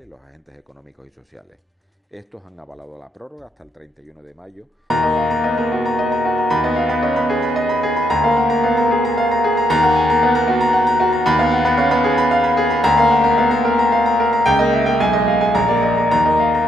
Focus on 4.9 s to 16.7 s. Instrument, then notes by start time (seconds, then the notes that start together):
grand piano
4.90 D#2 A#5
5.03 A#3 D#5
5.17 F5
5.31 A#3 A#5
5.44 B3 D#5
5.58 A#3 A#5
5.72 F#4
5.85 A#5
5.99 D#5
6.12 A#5
6.25 F#4
6.38 A#5
6.50 D#2 B5
6.64 B3 D#5
6.76 F5
6.89 B3 B5
7.03 C#4 D#5
7.16 B3 B5
7.29 G#4
7.42 B5
7.56 D#5
7.69 B5
7.83 G#4
7.96 B5
8.10 D2 A#5
8.24 A#3 F5
8.37 F#5
8.50 A#3 A#5
8.63 B3 F5
8.77 A#3 A#5
8.91 G#4
9.05 A#5
9.18 F5
9.31 A#5
9.44 G#4
9.57 A#5
9.70 D#2 A#5
9.83 A#3 F#5
9.96 G#5
10.10 A#3 A#5
10.23 B3 F#5
10.35 A#3 A#5
10.48 F#4
10.61 A#5
10.73 F#5
10.87 A#5
11.00 F#4
11.13 A#5
11.26 D#2 B5
11.39 B3 F5
11.52 F#5
11.65 B3 B5
11.78 C#4 F5
11.91 B3 B5
12.04 G#4
12.18 B5
12.31 F5
12.44 B5
12.57 G#4
12.70 B5
12.84 D2 A#5
12.98 A#3 F5
13.11 F#5
13.24 A#3 A#5
13.38 B3 F5
13.51 A#3 A#5
13.65 A#4
13.79 A#5
13.92 F5
14.06 A#5
14.20 A#4
14.33 A#5
14.46 C#2 G5
14.59 A#3 D#5
14.73 E5
14.86 A#3 G5
15.00 B1 G#5
15.13 G#3 D#5
15.28 F5
15.41 G#3 G#5
15.55 A#1 A#5
15.69 A#3 D5
15.83 D#5
15.97 A#3 A#5
16.11 D#2 A#5
16.26 A#3 D#5
16.40 F5
16.55 A#3 A#5